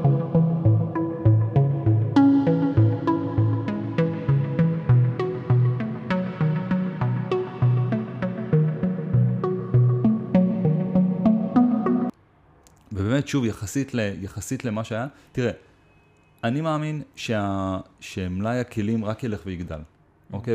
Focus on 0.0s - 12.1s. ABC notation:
X:1
M:4/4
L:1/8
Q:1/4=99
K:Bmix
V:1 name="Synth arpeggio sound" clef=bass
C, E, A,, E A,, C, A,, C | E, A,, E A,, G, E, C, E, | B,, F B,, A, F, D, F, B,, | F B,, A, F, D, F, B,, F |
B,, A, F, D, F, A, B, F |]